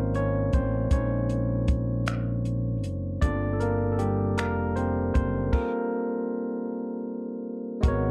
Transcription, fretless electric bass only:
0.00 0.49 G#1 medium
0.54 0.88 A1 medium
0.92 2.85 A#1 medium
2.85 3.19 F#1 medium
3.22 4.39 G1 medium
4.39 5.11 F1 medium
5.16 5.50 F#1 medium
7.84 8.11 G#1 medium

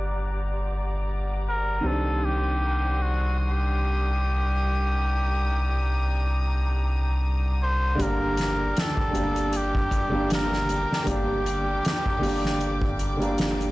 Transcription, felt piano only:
0.00 1.78 D3 medium
0.00 1.79 G3 medium
0.00 1.81 A#3 medium
0.00 1.82 D4 medium
1.81 7.94 D#3 medium
1.81 7.95 G3 medium
1.86 7.96 C4 medium
1.86 7.97 D4 medium
7.95 9.09 D3 medium
7.95 9.10 G3 medium
8.00 9.11 A#3 medium
8.00 9.13 D4 medium
9.11 10.07 D3 medium
9.11 10.08 G3 medium
9.16 10.09 A#3 medium
9.16 10.10 D4 medium
10.09 11.01 D3 medium
10.09 11.02 G3 medium
10.14 11.04 A#3 medium
10.14 11.05 D4 medium
11.03 12.17 D3 medium
11.03 12.18 G3 medium
11.08 12.19 A#3 medium
11.08 12.21 D4 loud
12.19 13.15 D3 medium
12.19 13.16 G3 medium
12.24 13.17 A#3 medium
12.24 13.19 D4 medium
13.17 13.71 D3 medium
13.17 13.71 G3 medium
13.22 13.71 A#3 medium
13.22 13.71 D4 loud

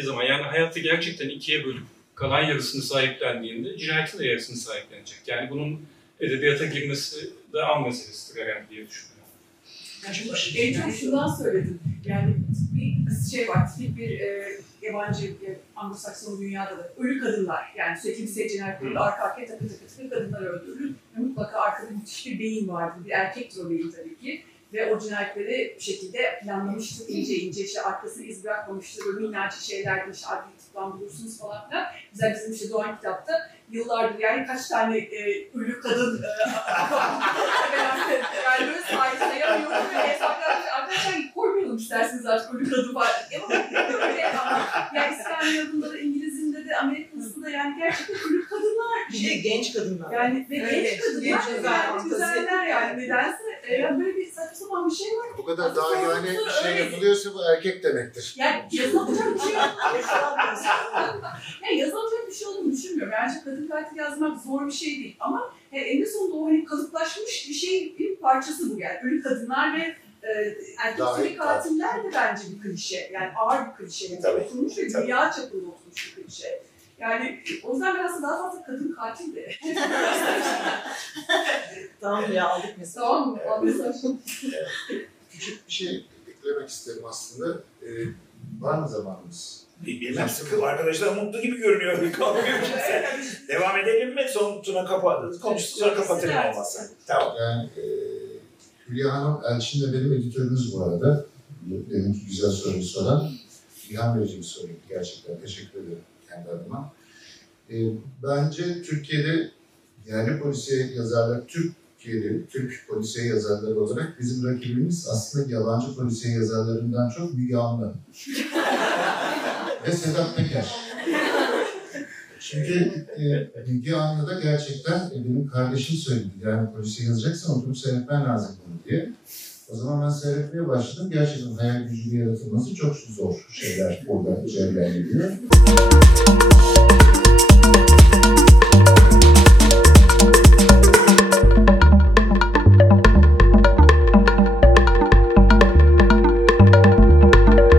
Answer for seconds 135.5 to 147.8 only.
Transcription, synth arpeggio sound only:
135.67 135.70 G3 medium
135.91 135.94 D4 medium
136.26 136.30 G3 loud
136.51 136.55 G3 medium
136.90 136.93 G3 medium
137.14 137.17 D4 medium
137.49 137.53 G3 loud
137.74 137.78 G3 medium
138.13 138.15 G3 medium
138.37 138.40 D4 medium
138.72 138.76 G3 loud
138.97 139.01 G3 medium
139.36 139.38 G3 medium
139.60 139.63 D4 medium
139.95 139.99 G3 medium
140.20 140.24 G3 medium
140.58 140.61 G3 medium
140.69 140.73 G3 loud
140.83 140.86 G4 medium
141.08 141.10 G3 loud
141.18 141.21 G3 medium
141.67 141.71 G3 loud
141.92 141.96 G3 medium
142.31 142.34 G3 medium
142.55 142.58 D4 medium
142.90 142.94 G3 medium
143.15 143.19 G3 medium
143.54 143.56 G3 medium
143.78 143.81 D4 medium
144.14 144.17 G3 loud
144.38 144.42 G3 medium
144.77 144.79 G3 medium
145.01 145.04 D4 medium
145.36 145.40 G3 loud
145.61 145.65 G3 medium
146.00 146.02 G3 medium
146.24 146.27 D4 medium
146.60 146.63 G3 loud
146.84 146.88 G3 medium
147.23 147.25 G3 medium
147.47 147.50 D4 medium

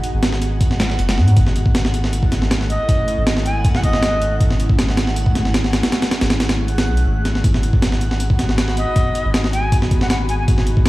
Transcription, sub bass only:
0.14 0.98 G#1 medium
0.99 1.19 F#1 medium
1.18 1.35 G#2 loud
1.37 2.78 G#1 medium
3.18 4.39 G#1 medium
4.41 5.82 G#1 loud
6.21 6.89 G#1 medium
6.87 7.04 B1 loud
7.06 7.43 G#1 medium
7.44 8.85 G#1 loud
9.25 10.47 G#1 medium
10.48 10.89 G#1 loud

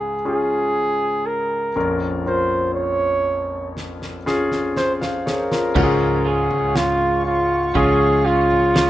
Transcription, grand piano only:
0.00 1.71 C#2 soft
0.00 1.71 G#2 soft
0.00 0.15 C#4 medium
0.00 0.15 F4 soft
0.00 0.15 G#4 medium
0.25 1.68 C#4 medium
0.25 1.68 F4 soft
0.25 1.68 G#4 medium
1.76 5.72 A#1 soft
1.76 5.72 F2 soft
1.76 2.23 C#4 medium
1.76 2.23 F4 soft
1.76 2.24 A#4 medium
2.26 4.16 C#4 soft
2.26 4.16 F4 soft
2.26 4.16 A#4 medium
4.26 5.68 C#4 medium
4.26 4.76 F4 medium
4.26 4.76 G#4 medium
5.01 5.25 C5 soft
5.01 5.25 F5 medium
5.26 5.50 G#4 soft
5.26 5.50 C#5 soft
5.51 5.75 F4 soft
5.51 5.98 A#4 soft
5.75 7.22 G#2 medium
5.75 7.65 C#4 medium
5.75 7.66 F4 medium
5.75 5.82 F#4 medium
5.83 7.69 G#4 medium
7.75 8.89 C#4 medium
7.75 8.89 F4 medium
7.75 8.89 G#4 medium

